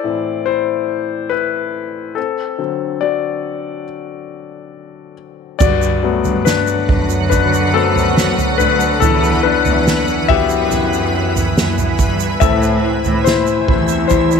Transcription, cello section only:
5.61 G2
6.25 G2
6.89 F#2
8.59 D2
9.02 E2
9.66 E2
10.29 F#2
11.57 F#2
11.99 G2
12.41 A2
13.05 A2
13.68 E2

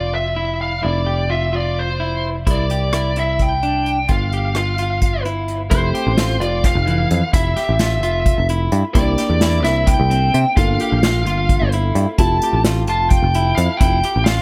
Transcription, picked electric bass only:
Already playing: F1
0.84 F1
2.47 C2
4.10 G1
5.72 F1
6.07 A1
6.41 F1
6.75 F1
7.11 F2
7.34 F1
7.69 A1
8.02 F1
8.38 F1
8.72 G2
8.95 C2
9.30 E2
9.65 C2
10.00 C2
10.34 C3
10.57 G1
10.92 A#1
11.27 G1
11.62 G1
11.95 G2
12.19 F1
12.53 A1
12.88 F1
13.22 F1
13.58 F2
13.81 F1
14.16 A1

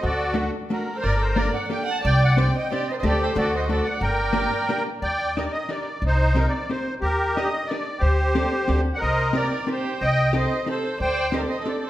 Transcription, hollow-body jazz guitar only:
0.34 A3 D4 F#4 A4
0.70 A3 D4 F#4 A4
1.36 A#3 D4 G4 A4
1.70 A#3 D4 G4 A4
2.37 C4 D4 G4 C5
2.72 C4 D4 G4 C5
3.04 A3 D4 G4 A4
3.35 A3 D4 F#4 A4
3.69 A3 D4 F#4 A4
4.33 A#3 D4 G4 A#4
4.69 A#3 D4 G4 A#4
5.37 D4 D#4 G4 A#4
5.69 D4 D#4 G4 A#4
6.35 C4 D#4 G4 A#4
6.70 C4 D#4 G4 A#4
7.37 D4 D#4 G4 A#4
7.71 D4 D#4 G4 A#4
8.35 C4 D4 G4 A4
8.68 C4 D4 F#4 A4
9.33 C4 D#4 G4 A#4
9.67 C4 D#4 G4 A#4
10.33 C4 D#4 G4 A4
10.66 C4 D#4 G4 A4
11.32 C4 D4 G4 A4
11.65 C4 D4 G4 A4

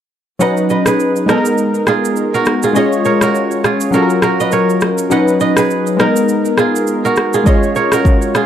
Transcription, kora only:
0.41 D#5 F#5
0.70 B4 D#5
0.87 G#4 B4
1.29 D#4 A#4
1.88 F4 G#4
2.34 F#4 A#4
2.64 F4 G#4
2.76 G#4 D#5
3.05 A#4 C#5
3.22 F#4 A#4
3.64 F4 G#4
3.94 F#4 A#4
4.23 F#4 A#4
4.40 B4 D#5
4.53 A#4 C#5
5.11 D#5 F#5
5.41 B4 D#5
5.58 G#4 B4
6.00 D#4 A#4
6.58 F4 G#4
7.05 F#4 A#4
7.34 F4 G#4
7.47 G#4 D#5
7.76 A#4 C#5
7.93 F#4 A#4
8.35 F4 G#4

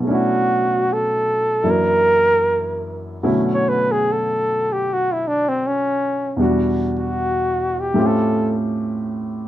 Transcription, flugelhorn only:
0.14 F#4
0.93 A4
1.70 A#4
3.54 C#5
3.69 B4
3.92 G#4
4.12 A4
4.73 G4
4.94 F#4
5.12 E4
5.28 D4
5.49 C4
5.67 C#4
6.99 F#4
7.80 G4
8.06 A4

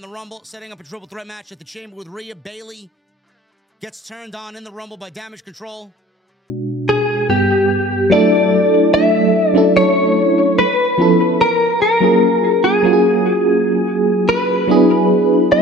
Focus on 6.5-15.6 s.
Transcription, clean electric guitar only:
6.89 G#4
7.30 G4
8.12 D5
8.94 E5
9.51 D5
9.77 C#5
10.59 B4
11.41 A#4
11.82 A#4
12.64 G#4
14.29 B4
15.52 E5

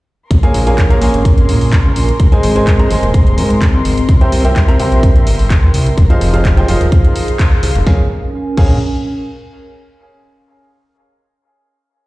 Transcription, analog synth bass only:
0.31 A#1
0.54 A#1
1.02 A#1
1.14 G#1
1.49 A#2
1.85 C#2
1.96 A#1
2.20 G#1
2.43 G#1
2.91 G#1
3.03 D#1
3.38 G#2
3.74 C2
3.85 G#1
4.09 C2
4.32 C2
4.79 C2
4.92 A#1
5.27 G1
5.63 E2
5.74 C2
5.98 F1
6.21 F1
6.68 F1
6.81 D#1
7.63 C2
7.75 F1
7.87 A#1
8.57 A#1

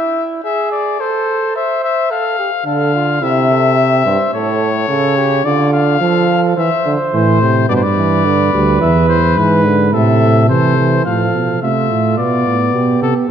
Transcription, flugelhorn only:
Already playing: E4
0.44 G#4
0.99 A4
1.56 C5
2.11 A4
2.39 G4
2.66 A4
2.94 F4
3.21 E4
3.49 A4
3.77 G4
4.05 C5
4.34 A4
4.89 A4
5.17 G4
5.45 F4
6.02 A4
6.29 A4
6.57 C5
7.69 B4
9.93 A4
10.49 A4
11.06 A4
11.63 F4
12.75 G4

